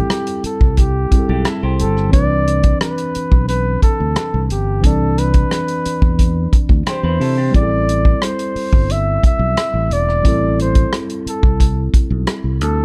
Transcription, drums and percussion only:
0.10 cross-stick loud
0.10 closed hi-hat medium
0.27 closed hi-hat medium
0.44 closed hi-hat medium
0.61 kick medium
0.77 kick medium
0.77 closed hi-hat medium
1.12 kick medium
1.12 closed hi-hat medium
1.45 cross-stick medium
1.45 closed hi-hat medium
1.79 closed hi-hat medium
1.97 cross-stick soft
2.13 kick medium
2.13 closed hi-hat medium
2.48 closed hi-hat medium
2.63 kick medium
2.63 closed hi-hat medium
2.81 cross-stick loud
2.81 closed hi-hat medium
2.98 closed hi-hat soft
3.15 closed hi-hat medium
3.32 kick medium
3.48 closed hi-hat medium
3.82 kick medium
3.82 cross-stick soft
3.82 closed hi-hat medium
4.16 cross-stick loud
4.16 closed hi-hat medium
4.50 closed hi-hat medium
4.84 kick medium
4.84 closed hi-hat medium
5.18 closed hi-hat medium
5.34 kick medium
5.34 closed hi-hat medium
5.51 cross-stick loud
5.51 closed hi-hat medium
5.68 closed hi-hat soft
5.85 closed hi-hat medium
6.02 kick medium
6.19 kick medium
6.19 closed hi-hat medium
6.53 kick medium
6.53 closed hi-hat medium
6.69 kick medium
6.86 cross-stick medium
6.86 closed hi-hat medium
7.21 open hi-hat soft
7.54 kick medium
7.54 closed hi-hat medium
7.89 closed hi-hat medium
8.05 kick medium
8.22 cross-stick medium
8.22 closed hi-hat medium
8.39 closed hi-hat soft
8.56 open hi-hat soft
8.73 kick medium
8.90 closed hi-hat medium
9.23 kick medium
9.23 closed hi-hat medium
9.57 cross-stick loud
9.57 closed hi-hat medium
9.91 closed hi-hat medium
10.09 cross-stick soft
10.25 kick medium
10.25 closed hi-hat medium
10.59 closed hi-hat medium
10.75 kick medium
10.75 closed hi-hat medium
10.93 cross-stick loud
10.93 closed hi-hat medium
11.10 closed hi-hat soft
11.27 closed hi-hat medium
11.43 kick medium
11.60 kick medium
11.60 closed hi-hat medium
11.94 kick medium
11.94 closed hi-hat medium
12.27 cross-stick loud
12.27 closed hi-hat medium
12.61 closed hi-hat medium

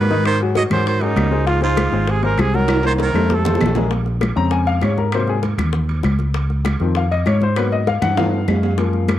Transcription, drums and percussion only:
0.11 high bongo soft
0.11 high conga medium
0.25 high bongo medium
0.25 high conga soft
0.25 high timbale medium
0.25 claves medium
0.41 high bongo soft
0.41 high conga soft
0.55 high bongo medium
0.55 high conga medium
0.55 high timbale medium
0.71 high bongo soft
0.71 high conga medium
0.71 low conga medium
0.71 high timbale medium
0.71 claves medium
0.87 high bongo medium
0.87 high conga soft
1.01 high conga soft
1.01 high timbale medium
1.16 high bongo soft
1.16 low bongo medium
1.16 high conga loud
1.16 high timbale medium
1.16 low timbale medium
1.16 claves medium
1.32 high bongo soft
1.47 high bongo medium
1.47 high conga soft
1.47 high timbale medium
1.62 high bongo soft
1.62 high conga soft
1.77 high bongo medium
1.77 high conga loud
1.77 high timbale medium
1.77 claves medium
1.92 high bongo soft
1.92 high conga soft
2.07 high bongo medium
2.07 high conga soft
2.07 high timbale medium
2.23 high conga soft
2.23 high timbale medium
2.38 high bongo soft
2.38 low bongo medium
2.38 high conga medium
2.38 high timbale medium
2.38 claves medium
2.54 high bongo soft
2.54 high conga medium
2.68 high bongo medium
2.68 high conga soft
2.68 high timbale loud
2.68 claves medium
2.83 high bongo soft
2.83 high conga soft
2.83 high timbale loud
2.98 high bongo medium
2.98 high conga medium
2.98 high timbale medium
3.14 high bongo soft
3.14 high conga medium
3.14 low timbale medium
3.14 claves medium
3.30 high bongo medium
3.30 high conga medium
3.30 low timbale medium
3.45 high bongo medium
3.45 low conga medium
3.45 low timbale loud
3.55 low bongo loud
3.61 low conga loud
3.61 low timbale medium
3.61 claves medium
3.66 low bongo loud
3.75 low bongo loud
3.75 low conga medium
3.75 low timbale loud
3.91 high bongo medium
3.91 high conga soft
3.91 high timbale medium
4.06 high bongo soft
4.06 high conga soft
4.21 high bongo medium
4.21 high conga loud
4.21 high timbale medium
4.21 claves medium
4.36 high bongo soft
4.36 high conga soft
4.51 high bongo medium
4.51 high conga soft
4.51 high timbale medium
4.67 high conga soft
4.67 high timbale medium
4.81 high bongo soft
4.81 low bongo medium
4.81 high conga medium
4.81 high timbale medium
4.81 low timbale medium
4.81 claves medium
4.97 high bongo soft
4.97 high conga medium
5.12 high bongo medium
5.12 high conga soft
5.12 high timbale loud
5.12 claves medium
5.27 high bongo soft
5.27 high conga soft
5.43 high bongo medium
5.43 high conga medium
5.43 high timbale medium
5.58 high bongo soft
5.58 high conga medium
5.58 low conga medium
5.58 high timbale medium
5.58 claves medium
5.73 high bongo medium
5.73 high conga soft
5.73 low conga medium
5.89 high conga soft
5.89 high timbale medium
6.03 high bongo soft
6.03 low bongo medium
6.03 high conga medium
6.03 high timbale medium
6.03 claves medium
6.19 high bongo soft
6.19 high conga medium
6.34 high bongo medium
6.34 high conga soft
6.34 high timbale medium
6.50 high bongo soft
6.50 high conga soft
6.65 high bongo medium
6.65 high conga loud
6.65 high timbale loud
6.65 claves medium
6.80 high bongo soft
6.80 high conga soft
6.95 high bongo medium
6.95 high conga soft
6.95 high timbale medium
7.12 high conga soft
7.12 high timbale medium
7.26 high bongo soft
7.26 low bongo medium
7.26 high conga medium
7.26 high timbale medium
7.26 claves medium
7.41 high bongo soft
7.41 high conga medium
7.56 high bongo medium
7.56 high timbale medium
7.56 claves medium
7.72 high bongo soft
7.72 high conga soft
7.87 high bongo medium
7.87 high conga medium
7.87 high timbale medium
8.02 high bongo soft
8.02 high conga medium
8.02 low conga medium
8.02 high timbale medium
8.02 claves medium
8.17 high bongo medium
8.17 high conga soft
8.17 low conga medium
8.17 high timbale medium
8.34 high conga soft
8.48 high bongo soft
8.48 low bongo medium
8.48 high conga medium
8.48 low timbale medium
8.48 claves medium
8.63 high bongo soft
8.63 low timbale medium
8.78 high bongo medium
8.78 high conga soft
8.78 high timbale medium
8.93 high bongo soft
8.93 high conga soft
9.08 high bongo medium
9.08 high conga loud
9.08 high timbale loud
9.08 claves medium

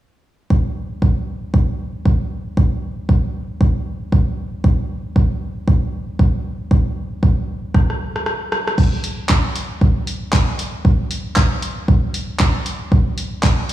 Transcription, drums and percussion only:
0.50 kick loud
1.02 kick loud
1.54 kick loud
2.05 kick loud
2.57 kick loud
3.09 kick loud
3.61 kick loud
4.12 kick loud
4.64 kick loud
5.16 kick loud
5.68 kick loud
6.19 kick loud
6.71 kick loud
7.23 kick loud
7.74 kick loud
7.74 cross-stick medium
7.90 cross-stick medium
8.16 cross-stick medium
8.26 cross-stick medium
8.52 cross-stick medium
8.67 cross-stick medium
8.78 kick loud
8.78 crash medium
9.04 open hi-hat loud
9.29 kick loud
9.29 clap loud
9.55 open hi-hat loud
9.81 kick loud
10.07 open hi-hat loud
10.33 kick loud
10.33 clap loud
10.59 open hi-hat loud
10.85 kick loud
11.11 open hi-hat loud
11.36 kick loud
11.36 clap loud
11.62 open hi-hat loud
11.88 kick loud
12.14 open hi-hat loud
12.40 kick loud
12.40 clap loud
12.66 open hi-hat loud
12.92 kick loud
13.18 open hi-hat loud
13.43 kick loud
13.43 clap loud
13.69 open hi-hat loud

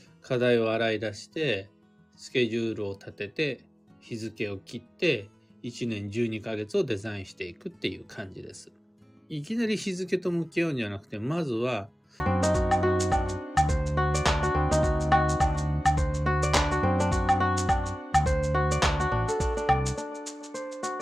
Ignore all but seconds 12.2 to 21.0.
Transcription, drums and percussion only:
12.43 shaker medium
12.54 kick loud
12.54 shaker medium
12.71 low woodblock medium
12.71 shaker soft
13.00 shaker medium
13.12 kick loud
13.12 low woodblock medium
13.12 shaker medium
13.29 shaker soft
13.57 low woodblock medium
13.57 shaker medium
13.69 kick loud
13.69 shaker medium
13.86 shaker soft
14.15 shaker medium
14.26 kick loud
14.26 clap medium
14.26 shaker medium
14.43 shaker soft
14.72 shaker medium
14.83 kick loud
14.83 shaker soft
15.01 shaker soft
15.12 low woodblock medium
15.29 shaker medium
15.40 kick loud
15.40 low woodblock medium
15.40 shaker soft
15.58 shaker soft
15.86 low woodblock medium
15.86 shaker medium
15.97 kick loud
15.97 shaker medium
16.14 shaker soft
16.43 shaker medium
16.54 kick medium
16.54 clap medium
16.54 shaker medium
16.72 shaker soft
17.00 shaker medium
17.12 kick loud
17.12 shaker soft
17.29 low woodblock medium
17.29 shaker soft
17.57 shaker medium
17.69 kick loud
17.69 low woodblock medium
17.69 shaker soft
17.86 shaker soft
18.14 low woodblock medium
18.14 shaker medium
18.26 kick loud
18.26 shaker medium
18.43 shaker soft
18.71 shaker medium
18.83 kick loud
18.83 clap medium
18.83 shaker medium
19.00 shaker soft
19.28 shaker medium
19.40 kick loud
19.40 shaker medium
19.57 shaker soft
19.69 low woodblock medium
19.86 shaker medium
19.98 shaker soft
20.15 shaker soft
20.26 shaker medium
20.43 shaker soft
20.55 shaker soft
20.72 shaker soft
20.84 shaker medium

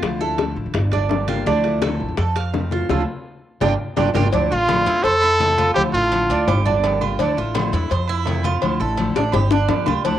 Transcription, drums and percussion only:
0.02 high bongo medium
0.02 high conga soft
0.02 high timbale medium
0.21 high bongo soft
0.21 high conga soft
0.38 high bongo medium
0.38 high conga medium
0.38 high timbale medium
0.38 low timbale medium
0.56 high conga soft
0.74 high bongo medium
0.74 high conga soft
0.74 low conga medium
0.74 high timbale medium
0.92 high bongo soft
0.92 high conga soft
0.92 low conga medium
0.92 high timbale medium
1.09 high bongo soft
1.09 low bongo medium
1.09 high conga soft
1.09 low timbale medium
1.28 high bongo soft
1.28 high conga medium
1.28 high timbale loud
1.46 high bongo medium
1.46 high conga soft
1.64 high bongo soft
1.64 high conga soft
1.64 high timbale medium
1.82 high bongo medium
1.82 high conga loud
1.82 high timbale loud
1.82 low timbale medium
2.00 high conga soft
2.17 high bongo medium
2.17 high conga soft
2.17 high timbale medium
2.36 high bongo soft
2.36 high conga soft
2.36 high timbale medium
2.54 high bongo soft
2.54 low bongo medium
2.54 high conga medium
2.54 low timbale medium
2.71 high bongo soft
2.71 high conga medium
2.89 high bongo medium
2.89 high conga loud
2.89 high timbale medium
3.61 high bongo medium
3.61 high conga loud
3.61 high timbale loud
3.97 high bongo medium
3.97 high conga loud
3.97 high timbale loud
4.15 high bongo medium
4.15 high conga loud
4.15 high timbale loud
4.33 cowbell loud
4.33 high conga soft
4.51 high conga soft
4.69 cowbell medium
4.69 high conga loud
4.69 low timbale medium
4.69 low agogo loud
4.87 cowbell medium
4.87 high conga soft
5.04 cowbell loud
5.04 high conga soft
5.04 low agogo loud
5.22 high conga soft
5.22 low agogo loud
5.40 cowbell medium
5.40 high conga medium
5.40 low timbale medium
5.58 cowbell medium
5.58 high conga medium
5.58 low agogo loud
5.76 cowbell loud
5.76 high conga soft
5.76 low agogo loud
5.95 high conga soft
6.12 cowbell medium
6.12 high conga medium
6.12 low timbale medium
6.12 low agogo medium
6.30 cowbell medium
6.30 high conga soft
6.48 cowbell loud
6.48 high conga soft
6.48 low conga medium
6.48 low agogo loud
6.67 high conga soft
6.67 low conga medium
6.83 cowbell medium
6.83 high conga soft
6.83 low timbale medium
6.83 low agogo loud
7.01 high conga medium
7.01 low agogo loud
7.19 cowbell loud
7.19 high conga soft
7.37 high conga soft
7.55 cowbell medium
7.55 high conga loud
7.55 low timbale medium
7.55 low agogo loud
7.73 cowbell medium
7.73 high conga soft
7.90 cowbell medium
7.90 high conga soft
7.90 low agogo medium
8.07 high conga soft
8.07 low agogo loud
8.26 cowbell medium
8.26 high conga medium
8.26 low timbale medium
8.43 cowbell medium
8.43 high conga medium
8.43 low agogo loud
8.62 cowbell loud
8.62 high conga soft
8.62 low agogo medium
8.81 high conga soft
8.97 cowbell medium
8.97 high conga medium
8.97 low timbale medium
8.97 low agogo medium
9.16 cowbell medium
9.16 high bongo loud
9.16 high conga soft
9.32 cowbell loud
9.32 high bongo medium
9.32 high conga soft
9.32 low conga medium
9.32 low agogo loud
9.51 low bongo loud
9.51 high conga soft
9.68 cowbell medium
9.68 low bongo loud
9.68 low timbale medium
9.68 low agogo medium
9.86 low bongo medium
9.86 high conga medium
9.86 low agogo loud
10.05 cowbell loud
10.05 high conga soft

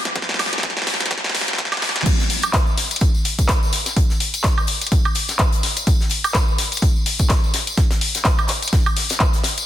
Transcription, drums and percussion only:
0.05 snare medium
0.05 closed hi-hat medium
0.16 kick loud
0.16 snare loud
0.16 closed hi-hat medium
0.22 snare medium
0.29 snare medium
0.34 snare medium
0.39 snare medium
0.39 open hi-hat loud
0.39 high woodblock medium
0.46 snare medium
0.53 snare medium
0.53 closed hi-hat medium
0.58 snare medium
0.63 kick loud
0.63 snare loud
0.63 closed hi-hat medium
0.70 snare medium
0.77 snare medium
0.82 snare medium
0.87 snare loud
0.87 open hi-hat medium
0.94 snare medium
1.00 snare medium
1.00 closed hi-hat medium
1.06 snare medium
1.06 closed hi-hat medium
1.11 kick loud
1.11 snare loud
1.11 closed hi-hat medium
1.18 snare medium
1.24 snare medium
1.29 snare loud
1.35 snare loud
1.35 open hi-hat loud
1.41 snare medium
1.48 snare medium
1.48 closed hi-hat medium
1.53 snare medium
1.58 kick loud
1.58 snare loud
1.58 closed hi-hat medium
1.65 snare medium
1.72 snare medium
1.72 high woodblock medium
1.77 snare loud
1.82 snare loud
1.82 open hi-hat medium
1.89 snare medium
1.96 snare loud
1.96 closed hi-hat medium
2.01 snare loud
2.06 kick loud
2.06 closed hi-hat medium
2.06 crash loud
2.06 tambourine medium
2.20 snare medium
2.20 tambourine soft
2.30 closed hi-hat medium
2.30 open hi-hat loud
2.43 closed hi-hat medium
2.43 tambourine medium
2.43 high woodblock medium
2.53 kick loud
2.53 snare loud
2.53 clap loud
2.53 closed hi-hat medium
2.53 tambourine medium
2.67 tambourine soft
2.77 snare medium
2.77 closed hi-hat medium
2.77 open hi-hat loud
2.91 closed hi-hat soft
2.91 tambourine medium
2.96 closed hi-hat medium
3.01 kick loud
3.01 closed hi-hat medium
3.01 tambourine medium
3.15 tambourine soft
3.25 closed hi-hat medium
3.25 open hi-hat loud
3.39 kick medium
3.39 closed hi-hat medium
3.39 closed hi-hat soft
3.39 tambourine medium
3.48 kick loud
3.48 snare loud
3.48 clap loud
3.48 closed hi-hat medium
3.48 tambourine medium
3.63 tambourine soft
3.72 snare soft
3.72 closed hi-hat medium
3.72 open hi-hat loud
3.86 snare medium
3.86 closed hi-hat medium
3.86 tambourine medium
3.97 kick loud
3.97 closed hi-hat medium
4.10 snare soft
4.10 tambourine soft
4.20 closed hi-hat medium
4.20 open hi-hat loud
4.34 closed hi-hat medium
4.34 tambourine medium
4.44 kick loud
4.44 snare loud
4.44 clap loud
4.44 closed hi-hat medium
4.58 tambourine soft
4.58 high woodblock medium
4.67 closed hi-hat medium
4.67 open hi-hat loud
4.81 closed hi-hat soft
4.81 tambourine medium
4.87 closed hi-hat medium
4.92 kick loud
4.92 closed hi-hat medium
4.92 tambourine medium
5.05 tambourine soft
5.05 high woodblock medium
5.15 closed hi-hat medium
5.15 open hi-hat loud
5.29 snare medium
5.29 closed hi-hat medium
5.29 tambourine medium
5.39 kick loud
5.39 clap loud
5.39 closed hi-hat medium
5.39 tambourine medium
5.52 closed hi-hat medium
5.52 tambourine soft
5.63 snare medium
5.63 open hi-hat loud
5.77 closed hi-hat medium
5.77 tambourine medium
5.87 kick loud
5.87 closed hi-hat medium
5.87 tambourine medium
6.00 snare medium
6.00 tambourine soft
6.10 closed hi-hat medium
6.10 open hi-hat loud
6.24 closed hi-hat medium
6.24 tambourine medium
6.24 high woodblock medium
6.34 kick loud
6.34 snare loud
6.34 clap loud
6.34 closed hi-hat medium
6.34 tambourine medium
6.48 tambourine soft
6.58 snare medium
6.58 closed hi-hat medium
6.58 open hi-hat loud
6.72 closed hi-hat soft
6.72 tambourine medium
6.77 closed hi-hat medium
6.82 kick loud
6.82 closed hi-hat medium
6.82 tambourine medium
6.96 tambourine soft
7.06 closed hi-hat medium
7.06 open hi-hat loud
7.19 kick medium
7.19 closed hi-hat soft
7.19 tambourine medium
7.29 kick loud
7.29 snare loud
7.29 clap loud
7.29 closed hi-hat medium
7.29 tambourine medium
7.44 tambourine soft
7.54 snare loud
7.54 closed hi-hat medium
7.54 open hi-hat loud
7.67 closed hi-hat medium
7.67 tambourine medium
7.77 kick loud
7.77 snare medium
7.77 closed hi-hat medium
7.77 tambourine medium
7.91 snare loud
7.91 closed hi-hat medium
7.91 tambourine soft
8.01 open hi-hat loud
8.15 snare medium
8.15 closed hi-hat soft
8.15 closed hi-hat medium
8.15 tambourine medium
8.24 kick loud
8.24 snare loud
8.24 clap loud
8.24 closed hi-hat medium
8.24 tambourine medium
8.39 tambourine soft
8.39 high woodblock medium
8.48 snare medium
8.48 clap soft
8.48 closed hi-hat medium
8.48 open hi-hat loud
8.62 closed hi-hat soft
8.62 tambourine medium
8.68 closed hi-hat medium
8.73 kick loud
8.73 snare medium
8.73 closed hi-hat medium
8.73 tambourine medium
8.86 tambourine soft
8.86 high woodblock medium
8.96 snare soft
8.96 closed hi-hat medium
8.96 open hi-hat loud
9.09 snare loud
9.09 closed hi-hat soft
9.09 closed hi-hat medium
9.09 tambourine medium
9.20 kick loud
9.20 clap loud
9.20 closed hi-hat medium
9.33 snare soft
9.33 closed hi-hat medium
9.33 tambourine soft
9.43 snare loud
9.43 closed hi-hat medium
9.43 open hi-hat loud
9.58 closed hi-hat medium
9.58 tambourine medium

